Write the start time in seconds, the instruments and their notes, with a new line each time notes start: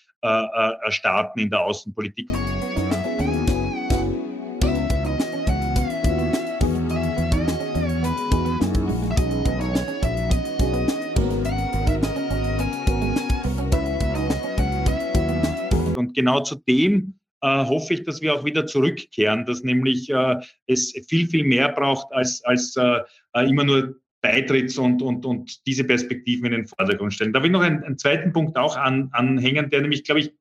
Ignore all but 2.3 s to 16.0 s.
Already playing: string section F#3 G#3 B3 F#4, fm electric piano B3 C#4 E4 G#4
2.33 fretless electric bass F#1, lead electric guitar C#5, closed hi-hat
2.47 muted clean electric guitar stroke, closed hi-hat
2.62 clean electric guitar B3, closed hi-hat
2.76 fretless electric bass F#2, clean electric guitar D#4, snare, closed hi-hat
2.90 lead electric guitar E5, muted clean electric guitar stroke, snare
3.04 fm electric piano B3 C#4 E4 G#4, clean electric guitar C#4, closed hi-hat
3.19 fretless electric bass D#2, fm electric piano B3 C#4 E4 F#4, clean electric guitar C#4, lead electric guitar G#5, closed hi-hat
3.26 fm electric piano G#4
3.34 closed hi-hat
3.47 fretless electric bass F#1, fm electric piano B3 C#4 E4 F#4, kick, snare, crash
3.55 fm electric piano G#4
3.78 lead electric guitar F#5
3.90 fretless electric bass F#1, fm electric piano B3 C#4 E4 F#4, kick, snare, crash
3.98 fm electric piano G#4
4.61 fretless electric bass C#2, string section E3 B3 C#4 F#4, fm electric piano B3 C#4 E4 F#4, lead electric guitar E5, kick, crash
4.75 muted clean electric guitar stroke, closed hi-hat
4.90 fretless electric bass C#2, clean electric guitar B3, kick, closed hi-hat
5.05 clean electric guitar D#4, lead electric guitar D#5, closed hi-hat
5.18 muted clean electric guitar stroke, snare
5.32 clean electric guitar C#4, closed hi-hat
5.47 fretless electric bass C#2, clean electric guitar C#4, lead electric guitar F#5, kick, closed hi-hat
5.62 closed hi-hat
5.76 clean electric guitar B3, lead electric guitar E5, kick, closed hi-hat
5.90 muted clean electric guitar stroke, closed hi-hat
6.03 fretless electric bass D#2, fm electric piano B3 C#4 E4 F4, kick, closed hi-hat
6.11 fm electric piano F#4
6.18 clean electric guitar B3, closed hi-hat
6.33 muted clean electric guitar stroke, snare
6.47 closed hi-hat
6.60 fretless electric bass E2, string section D#3 G#3, fm electric piano D#3 B3 F#4 G#4, clean electric guitar G#3, kick, open hi-hat
6.75 clean electric guitar G#3, closed hi-hat
6.89 lead electric guitar E5, closed hi-hat
7.03 muted clean electric guitar stroke, closed hi-hat
7.17 fretless electric bass E2, clean electric guitar B3, closed hi-hat
7.32 clean electric guitar D#4, lead electric guitar D#5, kick, closed hi-hat
7.46 muted clean electric guitar stroke, snare
7.60 clean electric guitar C#4, closed hi-hat
7.75 fretless electric bass E2, clean electric guitar C#4, closed hi-hat
7.87 lead electric guitar C#5, closed hi-hat
8.03 clean electric guitar B3, lead electric guitar B4, closed hi-hat
8.17 muted clean electric guitar stroke, closed hi-hat
8.31 fretless electric bass E2, fm electric piano B3 D#4 F#4 G#4, kick, closed hi-hat
8.45 clean electric guitar B3, closed hi-hat
8.59 fretless electric bass F#2, string section E3 A#3 F#4, fm electric piano A#3 D#4 E4 G#4, muted clean electric guitar stroke, snare
8.74 kick, closed hi-hat
8.88 fretless electric bass A#1, clean electric guitar G#3, open hi-hat
9.02 clean electric guitar G#3, snare, closed hi-hat
9.11 lead electric guitar E5
9.17 fretless electric bass B1, string section B3 F#4, fm electric piano C#4 D#4 F#4 G#4, lead electric guitar D#5, kick, closed hi-hat
9.31 muted clean electric guitar stroke, closed hi-hat
9.45 fretless electric bass B1, clean electric guitar B3, kick, closed hi-hat
9.59 clean electric guitar D#4, lead electric guitar C#5, closed hi-hat
9.74 muted clean electric guitar stroke, snare
9.88 clean electric guitar C#4, closed hi-hat
10.02 fretless electric bass A#1, clean electric guitar C#4, lead electric guitar E5, kick, closed hi-hat
10.17 closed hi-hat
10.30 clean electric guitar B3, lead electric guitar D#5, kick, closed hi-hat
10.45 muted clean electric guitar stroke, closed hi-hat
10.59 fretless electric bass B1, fm electric piano C#4 D4 F#4 G#4, kick, closed hi-hat
10.67 fm electric piano D#4
10.74 clean electric guitar B3, closed hi-hat
10.88 muted clean electric guitar stroke, snare
11.02 closed hi-hat
11.16 fretless electric bass G#1, string section C#3 A#4, clean electric guitar G#3, fm electric piano A#3 C#4 F#4 A#4, kick, crash
11.23 fm electric piano B3
11.30 clean electric guitar G#3, snare, closed hi-hat
11.45 lead electric guitar F#5, closed hi-hat
11.58 muted clean electric guitar stroke, closed hi-hat
11.73 fretless electric bass G#1, clean electric guitar B3, closed hi-hat
11.87 clean electric guitar D#4, lead electric guitar E5, kick, closed hi-hat
12.02 lead electric guitar D#5, muted clean electric guitar stroke, snare
12.16 clean electric guitar C#4, closed hi-hat
12.30 fretless electric bass G#1, clean electric guitar C#4, closed hi-hat
12.44 closed hi-hat
12.59 clean electric guitar B3, lead electric guitar G#5, closed hi-hat
12.73 muted clean electric guitar stroke, closed hi-hat
12.87 fretless electric bass G#1, fm electric piano B3 C#4 F#4 A#4, kick, closed hi-hat
13.02 clean electric guitar G#3, closed hi-hat
13.16 muted clean electric guitar stroke, snare
13.29 kick, closed hi-hat
13.43 fretless electric bass C2, clean electric guitar B3, open hi-hat
13.58 clean electric guitar C#4, closed hi-hat
13.71 fretless electric bass C#2, string section F#3 B3 C#4, fm electric piano C#4 E4 F#4 B4, lead electric guitar E5, kick, closed hi-hat
13.86 muted clean electric guitar stroke, closed hi-hat
14.00 fretless electric bass C#2, clean electric guitar B3, kick, closed hi-hat
14.15 clean electric guitar D#4, lead electric guitar D#5, snare, closed hi-hat
14.30 muted clean electric guitar stroke, snare
14.43 clean electric guitar C#4, closed hi-hat
14.58 fretless electric bass C#2, clean electric guitar C#4, lead electric guitar F#5, kick, closed hi-hat
14.72 closed hi-hat
14.86 clean electric guitar B3, lead electric guitar E5, kick, closed hi-hat
15.00 muted clean electric guitar stroke, closed hi-hat
15.14 fretless electric bass D#2, fm electric piano C#4 E4 F#4 B4, kick, closed hi-hat
15.29 clean electric guitar B3, closed hi-hat
15.43 muted clean electric guitar stroke, snare
15.57 closed hi-hat
15.71 fretless electric bass E2, fm electric piano D#3 F#4 G#4 A#4, string section G#3, clean electric guitar G#3, kick, open hi-hat
15.79 fm electric piano B4
15.86 clean electric guitar G#3, snare, closed hi-hat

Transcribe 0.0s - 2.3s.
äh, äh, Staaten in der Außenpolitik.